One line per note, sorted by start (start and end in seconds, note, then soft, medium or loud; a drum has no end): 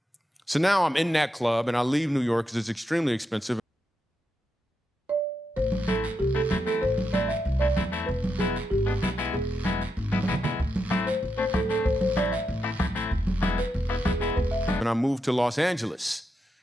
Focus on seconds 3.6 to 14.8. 5.09 5.53 D5 medium
5.56 6.07 A1 medium
5.56 5.86 C5 medium
5.56 long guiro medium
5.72 high conga medium
5.88 6.05 A3 medium
5.88 6.05 C4 medium
5.88 6.05 E4 medium
5.88 6.17 A4 medium
5.88 high conga medium
5.88 short guiro medium
6.04 short guiro medium
6.19 6.45 C2 medium
6.19 6.35 G4 medium
6.19 long guiro medium
6.35 6.41 A3 medium
6.35 6.41 C4 soft
6.35 6.41 E4 medium
6.35 6.64 A4 medium
6.51 6.76 E2 medium
6.51 6.56 A3 medium
6.51 6.57 C4 medium
6.51 6.57 E4 medium
6.51 high conga medium
6.51 short guiro medium
6.66 6.83 A3 medium
6.66 6.83 C4 soft
6.66 6.84 E4 medium
6.66 6.82 A4 medium
6.66 short guiro medium
6.82 7.33 A1 medium
6.82 7.11 C5 medium
6.82 long guiro medium
6.98 high conga medium
7.13 7.30 A3 medium
7.13 7.31 C4 medium
7.13 7.31 E4 medium
7.13 7.28 D5 medium
7.13 high conga medium
7.13 short guiro medium
7.28 7.58 E5 medium
7.28 short guiro medium
7.45 7.71 C2 medium
7.45 long guiro medium
7.60 7.66 A3 medium
7.60 7.67 C4 soft
7.60 7.67 E4 medium
7.60 8.04 D5 medium
7.76 8.02 E2 medium
7.76 7.82 A3 medium
7.76 7.82 C4 medium
7.76 7.83 E4 medium
7.76 high conga medium
7.76 short guiro medium
7.92 8.08 A3 medium
7.92 8.08 C4 soft
7.92 8.09 E4 medium
7.92 short guiro medium
8.06 8.59 E1 medium
8.06 8.40 B4 medium
8.06 long guiro medium
8.24 high conga medium
8.39 8.56 G#3 medium
8.39 8.57 B3 medium
8.39 8.57 E4 medium
8.39 8.68 G#4 medium
8.39 high conga medium
8.39 short guiro medium
8.56 short guiro medium
8.70 8.96 G#1 medium
8.70 9.30 G4 medium
8.70 long guiro medium
8.86 8.92 G#3 medium
8.86 8.92 B3 medium
8.86 8.93 D4 medium
9.02 9.28 B1 medium
9.02 9.08 G#3 medium
9.02 9.08 B3 medium
9.02 9.08 E4 medium
9.02 high conga medium
9.02 short guiro medium
9.18 9.35 G#3 medium
9.18 9.35 B3 medium
9.18 9.35 E4 medium
9.18 short guiro medium
9.33 9.84 E1 medium
9.33 10.24 G#4 medium
9.33 long guiro medium
9.65 9.82 G#3 medium
9.65 9.82 B3 medium
9.65 9.82 E4 medium
9.65 high conga medium
9.65 short guiro medium
9.81 short guiro medium
9.97 10.22 G#1 medium
9.97 long guiro medium
10.12 10.18 G#3 medium
10.12 10.18 B3 medium
10.12 10.18 E4 medium
10.12 high conga medium
10.23 high conga medium
10.28 10.53 B1 medium
10.28 10.34 G#3 medium
10.28 10.34 B3 medium
10.28 10.34 E4 medium
10.28 short guiro medium
10.34 low conga medium
10.43 10.59 G#3 medium
10.43 10.60 B3 medium
10.43 10.60 E4 medium
10.43 low conga medium
10.43 short guiro medium
10.60 11.10 A1 medium
10.60 bombo low medium
10.60 long guiro medium
10.76 high conga medium
10.90 11.07 A3 medium
10.90 11.07 C4 medium
10.90 11.08 E4 medium
10.90 bombo rim medium
10.90 high conga medium
10.90 short guiro medium
11.06 11.36 C5 medium
11.06 short guiro medium
11.23 11.48 A1 medium
11.23 long guiro medium
11.37 11.43 A3 medium
11.37 11.44 C4 medium
11.37 11.44 D4 medium
11.37 11.52 C5 medium
11.54 11.79 A1 medium
11.54 11.59 A3 medium
11.54 11.60 C4 medium
11.54 11.60 E4 medium
11.54 11.69 A4 medium
11.54 bombo low medium
11.54 bombo rim medium
11.54 high conga medium
11.54 short guiro medium
11.69 11.86 A3 medium
11.69 11.86 C4 soft
11.69 11.87 D4 medium
11.69 11.84 A4 medium
11.69 short guiro medium
11.85 12.36 A1 medium
11.85 12.00 C5 medium
11.85 bombo low medium
11.85 long guiro medium
12.01 12.16 C5 medium
12.01 high conga medium
12.16 12.33 A3 medium
12.16 12.33 C4 medium
12.16 12.34 E4 medium
12.16 12.31 D5 medium
12.16 bombo rim medium
12.16 high conga medium
12.16 short guiro medium
12.32 12.91 E5 medium
12.32 short guiro medium
12.48 12.73 A1 medium
12.48 long guiro medium
12.63 12.69 A3 medium
12.63 12.69 C4 medium
12.63 12.70 E4 medium
12.63 bombo rim medium
12.79 13.05 A1 medium
12.79 12.85 A3 medium
12.79 12.85 C4 medium
12.79 12.85 E4 medium
12.79 bombo low medium
12.79 bombo rim medium
12.79 high conga medium
12.79 short guiro medium
12.95 13.11 A3 medium
12.95 13.11 C4 medium
12.95 13.11 E4 medium
12.95 short guiro medium
13.11 13.62 E1 medium
13.11 bombo low medium
13.11 long guiro medium
13.27 high conga medium
13.42 13.59 G#3 medium
13.42 13.59 B3 medium
13.42 13.59 E4 medium
13.42 bombo rim medium
13.42 high conga medium
13.42 short guiro medium
13.58 13.89 B4 medium
13.58 short guiro medium
13.74 13.99 E1 medium
13.74 long guiro medium
13.89 13.95 G#3 medium
13.89 13.95 B3 medium
13.89 13.95 E4 medium
13.89 14.04 B4 medium
13.89 bombo rim medium
14.05 14.31 E1 medium
14.05 14.11 G#3 medium
14.05 14.11 B3 medium
14.05 14.11 E4 medium
14.05 14.19 G#4 medium
14.05 bombo low medium
14.05 bombo rim medium
14.05 high conga medium
14.05 short guiro medium
14.20 14.37 G#3 medium
14.20 14.38 B3 medium
14.20 14.38 E4 medium
14.20 14.28 G#4 medium
14.20 short guiro medium
14.36 14.81 E1 medium
14.36 14.43 B4 medium
14.36 bombo low medium
14.36 long guiro medium
14.51 14.81 E5 loud
14.68 14.81 G#3 medium
14.68 14.81 B3 medium
14.68 14.81 D4 medium
14.68 bombo rim medium
14.68 high conga medium
14.68 short guiro medium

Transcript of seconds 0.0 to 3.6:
So now I'm in that club and I leave New York because it's extremely expensive